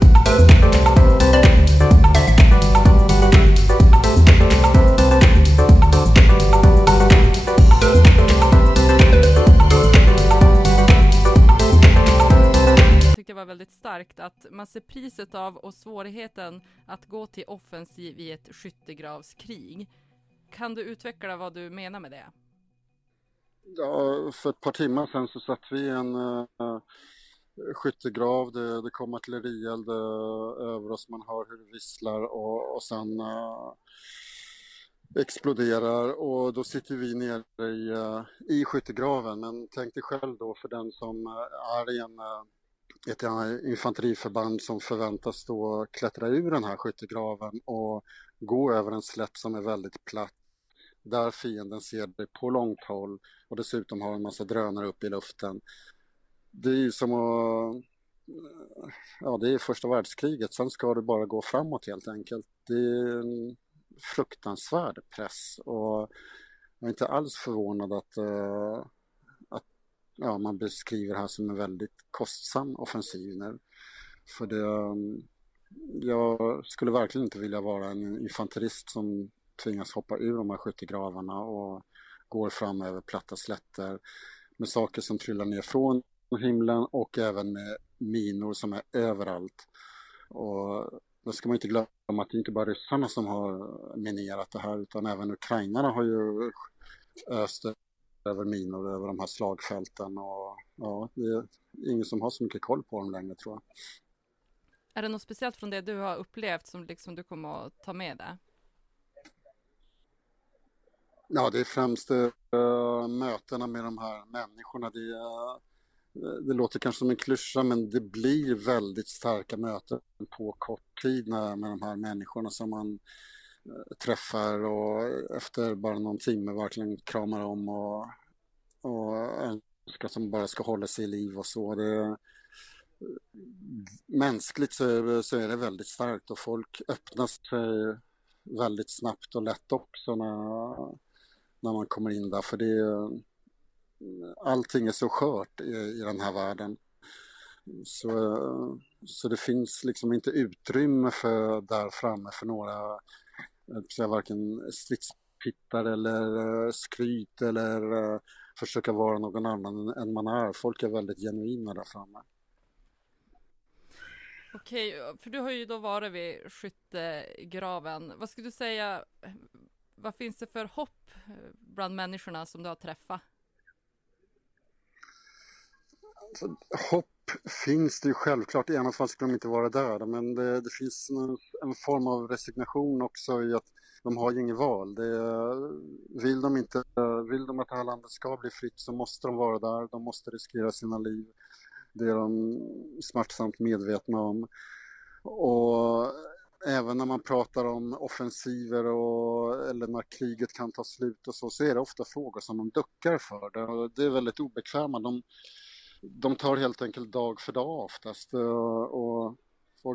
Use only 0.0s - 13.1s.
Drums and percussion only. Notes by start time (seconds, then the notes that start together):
0.02 kick, ride, shaker
0.15 high woodblock, shaker
0.26 open hi-hat, ride
0.39 shaker
0.49 kick, clap, ride, shaker
0.62 shaker
0.73 clap, open hi-hat, ride
0.86 high woodblock, shaker
0.96 kick, ride, shaker
1.10 shaker
1.20 open hi-hat, ride
1.33 shaker
1.44 kick, clap, ride, shaker
1.57 shaker
1.67 open hi-hat, ride
1.80 shaker
1.91 kick, ride, shaker
2.04 high woodblock, shaker
2.15 open hi-hat, ride
2.28 shaker
2.38 kick, clap, ride, shaker
2.51 shaker
2.62 open hi-hat, ride
2.75 high woodblock, shaker
2.85 kick, ride, shaker
2.99 shaker
3.09 open hi-hat, ride
3.22 shaker
3.33 kick, clap, ride, shaker
3.46 shaker
3.56 open hi-hat, ride
3.69 shaker
3.80 kick, ride, shaker
3.93 high woodblock, shaker
4.04 open hi-hat, ride
4.17 shaker
4.27 kick, clap, ride, shaker
4.40 shaker
4.51 clap, open hi-hat, ride
4.64 high woodblock, shaker
4.74 kick, ride, shaker
4.88 shaker
4.98 open hi-hat, ride
5.11 shaker
5.22 kick, clap, ride, shaker
5.35 shaker
5.45 open hi-hat, ride
5.58 shaker
5.69 kick, ride, shaker
5.82 high woodblock, shaker
5.93 open hi-hat, ride
6.06 shaker
6.16 kick, clap, ride, shaker
6.29 shaker
6.40 open hi-hat, ride
6.53 high woodblock, shaker
6.63 kick, ride, shaker
6.76 shaker
6.87 open hi-hat, ride, high woodblock
7.00 shaker
7.11 kick, clap, ride, shaker
7.24 shaker
7.34 open hi-hat, ride
7.47 shaker
7.58 kick, crash, ride, shaker
7.71 high woodblock, shaker
7.82 open hi-hat, ride
7.95 shaker
8.05 kick, clap, ride, shaker
8.18 shaker
8.29 clap, open hi-hat, ride
8.42 high woodblock, shaker
8.52 kick, ride, shaker
8.65 shaker
8.76 open hi-hat, ride
8.89 shaker
9.00 kick, clap, ride, shaker
9.13 shaker
9.23 open hi-hat, ride
9.36 shaker
9.47 kick, ride, shaker
9.60 high woodblock, shaker
9.70 open hi-hat, ride
9.83 shaker
9.94 kick, clap, ride, shaker
10.07 shaker
10.18 open hi-hat, ride
10.31 high woodblock, shaker
10.41 kick, ride, shaker
10.54 shaker
10.65 open hi-hat, ride
10.78 shaker
10.89 kick, clap, ride, shaker
11.02 shaker
11.12 open hi-hat, ride
11.25 shaker
11.36 kick, ride, shaker
11.49 high woodblock, shaker
11.59 open hi-hat, ride
11.72 shaker
11.83 kick, clap, ride, shaker
11.96 shaker
12.07 clap, open hi-hat, ride
12.20 high woodblock, shaker
12.30 kick, ride, shaker
12.43 shaker
12.54 open hi-hat, ride
12.67 shaker
12.78 kick, clap, ride, shaker
12.91 shaker
13.01 open hi-hat, ride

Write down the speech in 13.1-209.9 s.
tyckte det var väldigt starkt, att man ser priset av och svårigheten att gå till offensiv i ett skyttegravskrig. Kan du utveckla vad du menar med det? Ja, för ett par timmar sedan så satt vi i en uh, skyttegrav. Det, det kom artillerield uh, över oss. Man hör hur det visslar och, och sen uh, exploderar och då sitter vi nere i, uh, i skyttegraven. Men tänk dig själv då för den som är i en, ett infanteriförband som förväntas då klättra ur den här skyttegraven och gå över en slätt som är väldigt platt där fienden ser dig på långt håll och dessutom har en massa drönare upp i luften. Det är ju som att... Ja, det är första världskriget. Sen ska det bara gå framåt helt enkelt. Det är en fruktansvärd press och jag är inte alls förvånad att, uh, att ja, man beskriver det här som en väldigt kostsam offensiv nu. För det, um, jag skulle verkligen inte vilja vara en infanterist som tvingas hoppa ur de här skyttegravarna och går fram över platta slätter med saker som trillar ner från himlen och även med minor som är överallt. Och då ska man inte glömma att det inte bara ryssarna som har minerat det här utan även ukrainarna har ju öst över minor över de här slagfälten och ja, det är ingen som har så mycket koll på dem längre tror jag. Är det något speciellt från det du har upplevt som liksom du kommer att ta med dig? Ja, det är främst uh, mötena med de här människorna. Det, uh, det låter kanske som en klyscha men det blir väldigt starka möten på kort tid med, med de här människorna som man uh, träffar och efter bara någon timme verkligen kramar om och, och önskar som bara ska hålla sig i liv och så. Det, mänskligt så, så är det väldigt starkt och folk öppnar sig väldigt snabbt och lätt också när, när man kommer in där för det eh, allting är så skört i, i den här världen. Så, eh, så det finns liksom inte utrymme för där framme för några, säga, varken stridspittar eller eh, skryt eller försöka vara någon annan än man är. Folk är väldigt genuina där framme. Okej, för du har ju då varit vid skyttegraven. Vad skulle du säga, vad finns det för hopp eh, bland människorna som du har träffat? Alltså, hopp finns det ju självklart, i annat fall skulle de inte vara där, men det, det finns en, en, form av resignation också i att de har ju inget val. Det, vill, de inte, vill de att det här landet ska bli fritt så måste de vara där, de måste riskera sina liv. Det är de smärtsamt medvetna om. Och även när man pratar om offensiver och, eller när kriget kan ta slut och så, så är det ofta frågor som de duckar för. Det, det är väldigt obekväma. De, de tar helt enkelt dag för dag oftast och, och får